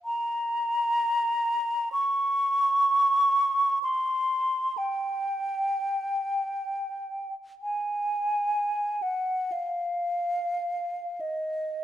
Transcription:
flute
0.05 A#5
1.92 C#6
3.83 C6
4.78 G5
7.62 G#5
9.02 F#5
9.52 F5
11.21 D#5

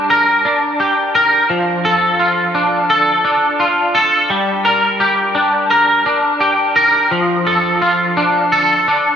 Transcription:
clean electric guitar
Already playing: G3 D4 G4
0.10 A#4
0.45 D4
0.80 G4
1.15 A#4
1.50 F3
1.85 A4
2.19 F4
2.55 D4
2.90 A4
3.25 D4
3.60 F4
3.95 A4
4.30 G3
4.65 A#4
5.00 G4
5.35 D4
5.70 A#4
6.06 D4
6.40 G4
6.76 A#4
7.11 F3
7.47 A4
7.82 F4
8.17 D4
8.52 A4
8.88 D4

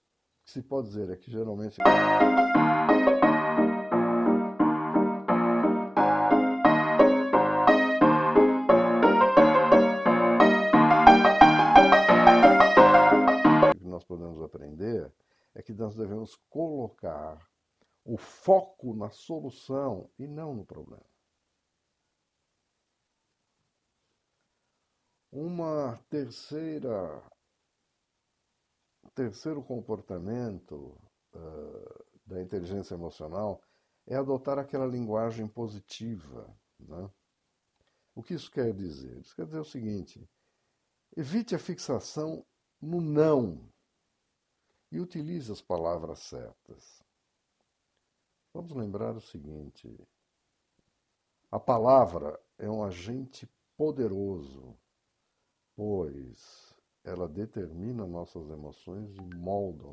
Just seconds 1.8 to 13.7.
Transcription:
honky-tonk piano
1.85 G#1 G#2 D#5
2.20 G#3 C4 D#4 F5
2.37 F5
2.55 D#2 D#3
2.88 G#3 C4 D#4 D#5
3.07 C#5
3.22 D#2 D#3 D#5
3.57 G3 A#3 D#4
3.91 A#1 A#2
4.26 G3 A#3 D#4
4.59 D#2 D#3
4.94 G3 A#3 D#4
5.28 A#1 A#2
5.63 G3 A#3 D#4
5.97 G#1 G#2 G#5
6.30 G#3 C4 D#4 F5
6.65 D#2 D#3 D#5
6.99 G#3 C4 D#4 C#5
7.33 G#1 G#2 C5
7.67 G#3 C4 D#4 D#5
8.01 D#2 D#3 C5
8.35 G#3 C4 D#4 G#4
8.69 A#1 A#2 C#5
9.03 G3 A#3 D#4 A#4
9.21 C5
9.37 D#2 D#3 C#5
9.54 C5
9.72 G3 A#3 D#4 C#5
10.05 A#1 A#2
10.40 G3 A#3 D#4 D#5
10.73 D#2 D#3
10.90 F5
11.07 G3 A#3 D#4 G5
11.25 D#5
11.41 D#2 D#3 G5
11.59 G#5
11.76 G3 C#4 D#4 G5
11.92 D#5
12.09 A#1 A#2
12.27 G5
12.43 G3 C#4 D#4 F5
12.60 D#5
12.77 G#1 G#2 C5
12.94 F5
13.11 G#3 C4 D#4
13.28 D#5
13.44 D#2 D#3
13.62 C#5

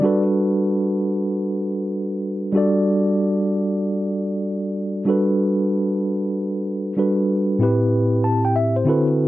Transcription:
tine electric piano
Already playing: D5
0.01 G3 D4 F#4 A4
0.06 B4
2.52 G3 D4 F#4 A4
2.57 D5
5.05 G3 D4 F#4 A4
5.10 B4
6.97 G3 D4 F#4 A4 B4
7.59 A2 C4 E4 G4
7.63 B4
8.24 A5
8.45 G5
8.56 E5
8.76 C5
8.85 D3 C4 E4 F#4 A4
8.90 B4

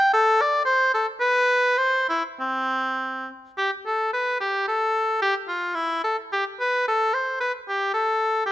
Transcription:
oboe
Already playing: G5
0.14 A4
0.41 D5
0.65 C5
0.94 A4
1.21 B4
1.78 C5
2.09 E4
2.40 C4
3.58 G4
3.87 A4
4.13 B4
4.40 G4
4.68 A4
5.22 G4
5.48 F4
5.75 E4
6.04 A4
6.32 G4
6.60 B4
6.88 A4
7.14 C5
7.40 B4
7.69 G4
7.94 A4
8.46 G4

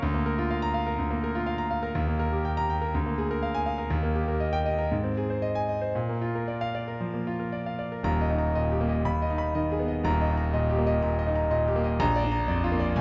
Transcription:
grand piano
0.02 D2
0.14 A#3
0.26 A#4
0.38 F4
0.51 F5
0.62 A#5
0.74 F5
0.87 A#4
0.99 D2
1.11 A#3
1.24 A#4
1.35 F4
1.47 F5
1.58 A#5
1.71 F5
1.83 A#4
1.95 D#2
2.07 A#3
2.19 A#4
2.32 G4
2.45 G5
2.57 A#5
2.70 G5
2.81 A#4
2.94 D2
3.06 A#3
3.18 G#4
3.31 A#4
3.43 F5
3.54 G#5
3.66 F5
3.78 A#4
3.90 D#2
4.03 A#3
4.16 G4
4.28 A#4
4.40 D#5
4.53 G5
4.66 D#5
4.78 A#4
4.91 G#2
5.04 C4
5.17 G#4
5.30 C5
5.42 D#5
5.55 G#5
5.69 D#5
5.81 C5
5.95 A#2
6.09 A#3
6.21 F4
6.35 A#4
6.48 D5
6.61 F5
6.75 D5
6.88 A#4
7.00 F3
7.14 A#3
7.27 F4
7.40 A#4
7.52 D5
7.66 F5
7.79 D5
7.92 A#4
8.03 D#1 D#2 A#5
8.21 D#5
8.30 D#4
8.38 A#5
8.55 A#2 D#5
8.72 G4
8.81 A#3
8.89 D#5
9.05 D#2 B5
9.22 D#5
9.30 D#4
9.38 B5
9.55 D#3 D#5
9.72 G#4
9.80 B3
9.88 D#5
10.04 D#1 D#2 A#5
10.21 D#5
10.30 D#4
10.37 A#5
10.54 A#2 D#5
10.70 G4
10.78 A#3
10.87 D#5
11.02 A#2 A#5
11.19 D#5
11.27 D#4
11.35 A#5
11.51 A#2 D#5
11.68 G4
11.76 A#3
11.84 D#5
12.00 A#1 A#5
12.16 D5
12.24 D4
12.32 A#5
12.48 F2 D5
12.64 F4
12.72 A#3
12.80 D5
12.96 C2 G#5

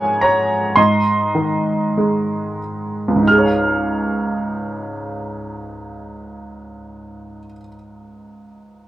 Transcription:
upright piano
Already playing: G#2 F3 G#3 A#4 C#5 F#5 G#5
0.21 C#5 A#5
0.76 G#2 D#5 C6
1.35 D#3
1.98 G#3
3.08 C#2
3.16 G#2
3.23 D#4
3.27 G#4 F6
3.38 C#5
3.45 F5

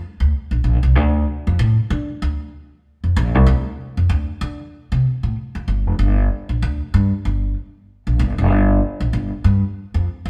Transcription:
upright bass
0.20 D2
0.51 A#1
0.64 A#1
0.83 C2
0.96 D2
1.47 F2
1.59 A2
1.90 D3
2.22 D2
3.04 F2
3.16 A#1
3.35 C2
3.46 D2
3.97 F2
4.09 D2
4.41 D3
4.92 C3
5.23 A2
5.55 F2
5.68 G1
5.86 F1
5.99 G1
6.49 A#1
6.62 D2
6.94 G2
7.25 G1
8.07 A#1
8.19 G1
8.38 F1
8.50 G1
9.00 A#1
9.13 G1
9.44 G2
9.94 F2
10.26 D2

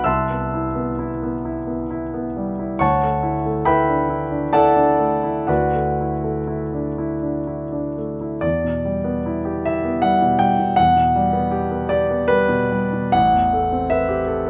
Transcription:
grand piano
0.04 C2 E5 A5 C6 E6
0.30 B3
0.54 E4
0.75 B3
0.99 E4
1.23 B3
1.45 E4
1.67 B3
1.90 E4
2.14 B3
2.37 G3
2.59 E4
2.79 D2 C#5 F#5 A5 C#6
3.03 A3
3.23 E4
3.46 A3
3.65 E4 B4 E5 G5 B5
3.89 D4
4.09 E4
4.31 D4
4.53 E4 A4 D5 F#5 A5
4.76 D4
4.99 A3
5.23 E4
5.47 D2 F#4 B4 D5 F#5
5.74 A3
6.00 E4
6.23 A3
6.47 E4
6.74 D4
6.98 E4
7.22 D4
7.47 E4
7.72 D4
7.98 A3
8.21 E4
8.41 E2 D5
8.64 B2
8.85 G3
9.04 B3
9.26 E4
9.45 G4
9.66 E4 E5
9.84 B3
10.02 G3 F#5
10.22 B2
10.39 G3 G5
10.59 B2
10.76 E2 F#5
10.96 B2
11.16 G3
11.33 B3
11.51 G4
11.71 B3
11.89 G4 D5
12.10 B3
12.28 G3 B4
12.49 B2
12.72 G3
12.93 B2
13.12 A1 F#5
13.32 E2
13.53 A3
13.72 C4
13.90 B4 E5
14.09 G4
14.27 A4
14.46 B4

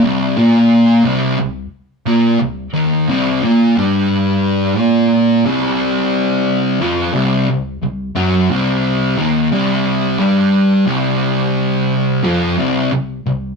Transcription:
distorted electric guitar
0.03 C2 C3
0.37 A#2 A#3
1.05 C2 C3
1.38 C2
2.06 A#2 A#3
2.40 C2
2.74 D#2 D#3
3.08 C2 C3
3.42 A#2 A#3
3.77 G2 G3
4.78 A#2 A#3
5.46 C2 C3
6.81 F2 F3
7.14 C2 C3
7.50 C2
7.82 C2
8.15 F#2 F#3
8.50 C2 C3
9.18 D#2 D#3
9.51 C2 C3
10.19 G2 G3
10.87 C2 C3
12.23 F2 F3
12.58 C2 C3
12.92 C2
13.26 C2

